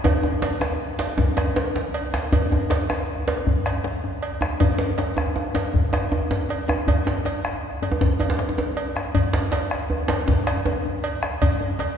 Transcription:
0.04 bombo low medium
0.04 cowbell soft
0.04 djembe tone loud
0.04 djembe bass medium
0.23 djembe slap soft
0.23 djembe tone medium
0.23 djembe tone soft
0.42 cowbell medium
0.42 djembe slap medium
0.61 bombo rim medium
0.61 djembe slap medium
0.99 bombo rim soft
0.99 cowbell soft
0.99 djembe slap medium
1.18 bombo low medium
1.18 djembe tone medium
1.18 djembe bass medium
1.37 bombo rim medium
1.37 cowbell soft
1.37 djembe tone medium
1.56 bombo rim soft
1.56 djembe slap medium
1.76 djembe slap medium
1.76 djembe tone medium
1.94 cowbell medium
2.14 bombo rim medium
2.14 djembe slap medium
2.14 djembe slap soft
2.32 bombo low medium
2.32 cowbell soft
2.32 djembe tone loud
2.32 djembe bass medium
2.51 djembe slap soft
2.51 djembe tone soft
2.51 djembe tone medium
2.70 cowbell soft
2.70 djembe slap medium
2.90 bombo rim medium
2.90 djembe slap medium
3.28 bombo rim soft
3.28 cowbell soft
3.28 djembe slap medium
3.47 bombo low medium
3.47 djembe bass medium
3.66 bombo rim medium
3.66 cowbell soft
3.84 bombo rim soft
3.84 djembe slap medium
4.04 djembe tone medium
4.23 cowbell soft
4.41 bombo rim medium
4.41 djembe slap medium
4.41 djembe tone medium
4.60 bombo rim soft
4.60 bombo low medium
4.60 cowbell soft
4.60 djembe tone medium
4.60 djembe bass medium
4.79 djembe slap medium
4.79 djembe tone medium
4.98 cowbell soft
4.98 djembe slap medium
5.17 bombo rim medium
5.17 djembe tone medium
5.36 djembe slap soft
5.36 djembe tone medium
5.54 cowbell soft
5.54 djembe slap medium
5.54 djembe tone medium
5.74 bombo low medium
5.74 djembe slap soft
5.74 djembe bass medium
5.93 bombo rim medium
5.93 cowbell soft
5.93 djembe tone medium
6.12 djembe tone medium
6.12 djembe bass soft
6.31 djembe slap medium
6.31 djembe bass soft
6.49 cowbell soft
6.49 djembe slap soft
6.68 bombo rim medium
6.68 djembe slap medium
6.68 djembe tone medium
6.87 bombo low medium
6.87 cowbell soft
6.87 djembe tone medium
6.87 djembe bass medium
7.06 djembe slap soft
7.06 djembe slap medium
7.06 djembe tone soft
7.25 cowbell soft
7.25 djembe slap medium
7.45 bombo rim medium
7.82 bombo rim soft
7.82 cowbell soft
7.82 djembe slap medium
7.82 djembe tone medium
7.92 djembe tone medium
8.01 bombo low medium
8.01 djembe slap medium
8.01 djembe bass medium
8.20 cowbell soft
8.20 djembe tone medium
8.30 djembe slap medium
8.39 bombo rim soft
8.39 djembe slap medium
8.49 djembe tone medium
8.58 djembe slap medium
8.58 djembe tone medium
8.77 cowbell soft
8.96 bombo rim medium
8.96 djembe slap medium
9.15 bombo low medium
9.15 cowbell soft
9.15 djembe bass medium
9.33 djembe slap medium
9.33 djembe slap soft
9.33 djembe tone medium
9.52 cowbell medium
9.52 djembe slap medium
9.71 bombo rim medium
9.90 djembe tone medium
10.08 bombo rim soft
10.08 cowbell soft
10.08 djembe slap medium
10.08 djembe tone medium
10.28 bombo low loud
10.28 djembe slap medium
10.28 djembe bass medium
10.47 bombo rim medium
10.47 cowbell soft
10.65 bombo rim soft
10.65 djembe slap medium
10.65 djembe tone medium
10.85 djembe tone medium
11.04 cowbell medium
11.23 bombo rim medium
11.23 djembe slap medium
11.42 bombo low loud
11.42 cowbell medium
11.42 djembe bass medium
11.61 djembe slap soft
11.61 djembe tone soft
11.79 cowbell soft
11.79 djembe slap medium

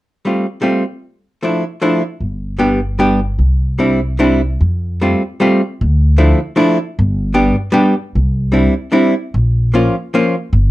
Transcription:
0.25 0.45 G3 soft
0.25 0.45 A3 soft
0.25 0.45 C4 soft
0.25 0.45 F4 soft
0.62 0.83 G3 medium
0.62 0.83 A3 medium
0.62 0.83 C4 soft
0.62 0.83 F4 medium
1.43 1.63 F3 medium
1.43 1.62 A3 soft
1.43 1.63 D4 soft
1.43 1.63 E4 medium
1.82 2.02 F3 medium
1.82 2.01 A3 medium
1.82 2.01 D4 soft
1.82 2.02 E4 medium
2.21 3.36 G1 medium
2.59 2.79 G3 medium
2.59 2.79 B3 medium
2.59 2.79 D4 soft
2.59 2.79 G4 medium
2.99 3.19 G3 medium
2.99 3.19 B3 medium
2.99 3.19 D4 medium
2.99 3.19 G4 medium
3.39 4.58 C2 medium
3.79 3.99 G3 medium
3.79 4.00 C4 soft
3.79 3.99 D4 soft
3.79 3.99 E4 soft
4.19 4.40 G3 medium
4.19 4.40 C4 medium
4.19 4.41 D4 medium
4.19 4.40 E4 medium
4.61 5.13 F2 medium
5.01 5.22 G3 medium
5.01 5.21 A3 soft
5.01 5.22 C4 soft
5.01 5.22 F4 soft
5.40 5.61 G3 medium
5.40 5.61 A3 medium
5.40 5.61 C4 medium
5.40 5.61 F4 medium
5.81 6.32 D2 medium
6.18 6.39 F3 medium
6.18 6.39 A3 medium
6.18 6.39 D4 soft
6.18 6.39 E4 soft
6.56 6.77 F3 medium
6.56 6.77 A3 medium
6.56 6.77 D4 medium
6.56 6.77 E4 medium
6.99 7.49 G1 medium
7.34 7.55 G3 medium
7.34 7.55 B3 medium
7.34 7.55 D4 medium
7.34 7.55 G4 medium
7.72 7.93 G3 medium
7.72 7.94 B3 medium
7.72 7.94 D4 medium
7.72 7.94 G4 medium
8.15 8.66 C2 medium
8.52 8.73 G3 soft
8.52 8.73 C4 soft
8.52 8.74 D4 soft
8.52 8.73 E4 soft
8.92 9.13 G3 medium
8.92 9.13 C4 soft
8.92 9.13 D4 medium
8.92 9.13 E4 medium
9.34 9.86 A#1 medium
9.74 9.95 F3 medium
9.74 9.94 A#3 soft
9.74 9.95 C#4 soft
9.74 9.95 F4 medium
10.14 10.34 F3 medium
10.14 10.35 A#3 medium
10.14 10.35 C#4 soft
10.14 10.35 F4 medium
10.53 10.71 G1 medium

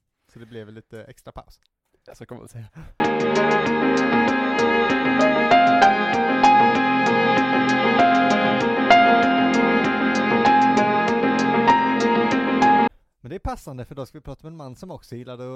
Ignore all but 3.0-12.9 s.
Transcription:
3.00 5.49 D#2 medium
3.00 5.48 D#3 medium
3.00 5.48 G#3 medium
3.00 5.48 A#3 medium
3.00 12.88 G#4 medium
3.00 4.84 G#5 medium
3.04 3.24 A#3 medium
3.04 kick loud
3.04 closed hi-hat soft
3.20 closed hi-hat soft
3.20 mid tom medium
3.35 3.55 G#3 medium
3.35 closed hi-hat medium
3.51 closed hi-hat soft
3.66 3.76 A#3 medium
3.66 kick loud
3.66 closed hi-hat soft
3.66 mid tom medium
3.82 4.02 C4 medium
3.97 closed hi-hat medium
4.12 4.22 A#3 medium
4.12 mid tom medium
4.27 4.47 C4 medium
4.27 kick loud
4.27 closed hi-hat soft
4.58 4.78 A#3 medium
4.58 closed hi-hat medium
4.58 mid tom medium
4.90 5.00 C4 medium
4.90 kick loud
4.90 closed hi-hat soft
5.05 5.25 C4 medium
5.05 mid tom medium
5.19 5.52 D#5 medium
5.19 closed hi-hat medium
5.35 5.46 A#3 medium
5.51 12.88 F1 medium
5.51 12.88 F3 medium
5.51 12.88 G#3 medium
5.51 10.42 C4 medium
5.51 5.71 C4 medium
5.51 5.83 F5 loud
5.51 kick loud
5.51 closed hi-hat soft
5.67 closed hi-hat soft
5.67 mid tom medium
5.81 6.02 G#3 medium
5.81 6.46 G5 loud
5.81 closed hi-hat medium
6.13 6.23 A#3 medium
6.13 kick loud
6.13 closed hi-hat soft
6.13 mid tom medium
6.29 6.49 C4 medium
6.43 8.03 G#5 loud
6.43 closed hi-hat medium
6.60 6.70 A#3 medium
6.60 mid tom medium
6.75 6.95 C4 medium
6.75 kick loud
6.75 closed hi-hat soft
7.06 7.26 A#3 medium
7.06 closed hi-hat medium
7.06 mid tom medium
7.37 7.47 C4 medium
7.37 kick loud
7.37 closed hi-hat soft
7.53 7.73 C4 medium
7.53 mid tom medium
7.69 closed hi-hat medium
7.84 7.94 A#3 medium
7.99 8.19 C4 loud
7.99 8.57 F5 medium
7.99 kick loud
7.99 closed hi-hat soft
7.99 mid tom medium
8.15 closed hi-hat soft
8.30 8.50 G#3 medium
8.30 closed hi-hat medium
8.45 mid tom medium
8.60 8.71 A#3 medium
8.60 kick loud
8.60 closed hi-hat soft
8.77 8.97 C4 medium
8.90 10.11 F5 loud
8.90 closed hi-hat medium
8.90 mid tom medium
9.07 9.17 A#3 medium
9.23 9.43 C4 medium
9.23 kick loud
9.23 closed hi-hat soft
9.38 mid tom medium
9.54 9.74 A#3 medium
9.54 closed hi-hat medium
9.84 9.95 C4 medium
9.84 kick loud
9.84 closed hi-hat soft
9.84 mid tom medium
10.00 10.20 C4 medium
10.15 closed hi-hat medium
10.31 10.41 A#3 medium
10.31 mid tom medium
10.45 12.88 A#3 medium
10.45 10.66 C4 loud
10.45 11.73 G#5 loud
10.45 kick loud
10.45 closed hi-hat soft
10.62 closed hi-hat soft
10.77 10.97 G#3 medium
10.77 closed hi-hat medium
10.77 mid tom medium
11.08 11.18 A#3 medium
11.08 kick loud
11.08 closed hi-hat soft
11.23 11.43 C4 medium
11.23 mid tom medium
11.39 closed hi-hat medium
11.54 11.64 A#3 medium
11.68 11.90 C4 medium
11.68 12.27 A#5 loud
11.68 kick loud
11.68 closed hi-hat soft
11.68 mid tom medium
12.00 12.21 A#3 medium
12.00 closed hi-hat medium
12.15 mid tom medium
12.31 12.42 C4 medium
12.31 kick loud
12.31 closed hi-hat soft
12.47 12.67 C4 medium
12.62 12.88 G#5 medium
12.62 closed hi-hat medium
12.62 mid tom medium
12.79 12.88 A#3 medium

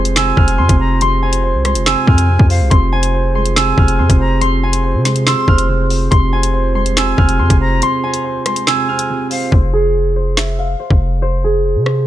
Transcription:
0.00 0.33 F1 loud
0.00 0.15 C3 loud
0.00 1.01 G#3 medium
0.00 0.35 C4 medium
0.00 6.08 F4 medium
0.00 2.67 G#4 medium
0.00 0.78 C5 medium
0.00 6.08 C5 medium
0.00 1.02 G#5 medium
0.00 0.58 C6 medium
0.05 closed hi-hat medium
0.16 0.58 C3 medium
0.16 0.76 G#5 medium
0.16 0.43 E6 medium
0.16 finger snap loud
0.16 snare loud
0.16 closed hi-hat medium
0.37 0.60 F1 loud
0.37 1.21 C4 medium
0.37 1.46 F6 medium
0.37 kick medium
0.48 closed hi-hat medium
0.58 0.69 F2 loud
0.58 1.00 C3 medium
0.58 1.01 C6 medium
0.69 1.56 F1 loud
0.69 kick loud
0.69 closed hi-hat medium
0.80 1.42 C5 medium
0.80 1.00 A#5 medium
1.01 1.84 C3 medium
1.01 1.64 C6 loud
1.01 closed hi-hat medium
1.23 2.06 C4 medium
1.23 2.73 G#5 medium
1.33 closed hi-hat medium
1.43 2.48 C5 medium
1.54 1.77 C2 loud
1.65 2.71 G#3 medium
1.65 2.70 C6 medium
1.65 cross-stick loud
1.65 closed hi-hat medium
1.75 1.96 F1 loud
1.75 closed hi-hat medium
1.86 2.28 C3 medium
1.86 2.46 G#5 loud
1.86 2.14 E6 loud
1.86 finger snap loud
1.86 snare loud
2.07 2.38 F2 loud
2.07 2.71 C4 medium
2.07 3.17 F6 medium
2.07 kick loud
2.18 closed hi-hat medium
2.29 2.69 C3 medium
2.39 2.62 F2 loud
2.39 kick loud
2.49 2.71 C5 medium
2.49 2.70 F5 medium
2.49 open hi-hat medium
2.61 2.71 C2 loud
2.70 3.74 F1 loud
2.70 3.55 C3 medium
2.70 9.48 G#4 medium
2.70 3.35 C6 loud
2.70 kick loud
2.70 closed hi-hat medium
2.92 3.76 C4 medium
2.92 4.42 G#5 medium
3.03 closed hi-hat medium
3.14 4.18 C5 medium
3.35 4.42 G#3 medium
3.35 3.98 C6 medium
3.46 closed hi-hat medium
3.56 3.98 C3 medium
3.56 4.16 G#5 medium
3.56 3.84 E6 medium
3.56 finger snap loud
3.56 snare loud
3.56 closed hi-hat medium
3.78 4.00 F1 loud
3.78 4.61 C4 medium
3.78 4.88 F6 medium
3.78 kick loud
3.88 closed hi-hat medium
3.99 4.09 F2 loud
3.99 4.40 C3 medium
3.99 4.41 C6 medium
4.10 4.96 F1 loud
4.10 kick loud
4.10 closed hi-hat medium
4.20 4.82 C5 medium
4.20 4.40 A#5 medium
4.41 5.25 C3 medium
4.41 5.04 C6 loud
4.41 closed hi-hat medium
4.63 5.46 C4 medium
4.63 6.13 G#5 medium
4.73 closed hi-hat medium
4.84 5.89 C5 loud
4.95 5.35 C3 loud
5.05 6.12 G#3 medium
5.05 6.10 C6 medium
5.05 snare medium
5.05 closed hi-hat medium
5.16 closed hi-hat medium
5.27 5.67 C3 medium
5.27 5.67 C6 loud
5.27 5.54 E6 medium
5.27 finger snap loud
5.27 snare loud
5.48 6.09 F1 loud
5.48 6.12 C4 loud
5.48 6.58 F6 medium
5.48 kick loud
5.58 closed hi-hat medium
5.69 6.10 C3 medium
5.90 6.12 C5 medium
5.90 open hi-hat medium
6.11 7.14 F1 loud
6.11 6.96 C3 loud
6.11 9.49 F4 medium
6.11 9.49 C5 medium
6.11 6.75 C6 loud
6.11 kick loud
6.11 closed hi-hat medium
6.32 7.16 C4 medium
6.32 7.83 G#5 medium
6.43 closed hi-hat medium
6.54 7.59 C5 medium
6.75 7.82 G#3 medium
6.75 7.39 C6 medium
6.86 closed hi-hat medium
6.97 7.39 C3 medium
6.97 7.57 G#5 medium
6.97 7.23 E6 medium
6.97 finger snap loud
6.97 snare loud
6.97 closed hi-hat medium
7.17 7.41 F1 loud
7.17 8.02 C4 medium
7.17 8.27 F6 medium
7.17 kick loud
7.29 closed hi-hat medium
7.39 7.49 F2 loud
7.39 7.81 C3 medium
7.39 7.82 C6 medium
7.50 7.82 F1 loud
7.50 kick loud
7.50 closed hi-hat loud
7.61 8.23 C5 medium
7.61 7.81 A#5 medium
7.82 8.65 C3 medium
7.82 8.45 C6 loud
7.82 closed hi-hat medium
8.04 8.87 C4 medium
8.04 9.54 G#5 medium
8.14 closed hi-hat medium
8.24 9.29 C5 medium
8.46 9.52 G#3 medium
8.46 9.76 C6 medium
8.46 cross-stick loud
8.46 closed hi-hat medium
8.56 closed hi-hat medium
8.67 9.08 C3 medium
8.67 9.27 G#5 loud
8.67 8.95 E6 medium
8.67 finger snap loud
8.67 snare loud
8.89 9.52 C4 medium
8.89 9.98 F6 medium
8.99 closed hi-hat medium
9.10 9.52 C3 medium
9.30 9.52 C5 medium
9.30 9.51 F5 medium
9.30 open hi-hat medium
9.51 10.76 F1 loud
9.51 10.16 C5 loud
9.51 kick loud
9.73 11.44 G#4 medium
10.16 10.79 C5 medium
10.37 10.65 E5 medium
10.37 finger snap medium
10.37 snare loud
10.59 12.06 F5 medium
10.80 11.22 C5 medium
10.90 11.77 F1 loud
10.90 kick medium
11.22 11.85 C5 loud
11.44 12.06 G#4 medium
11.76 12.06 C3 loud
11.86 12.06 C5 medium
11.86 cross-stick loud

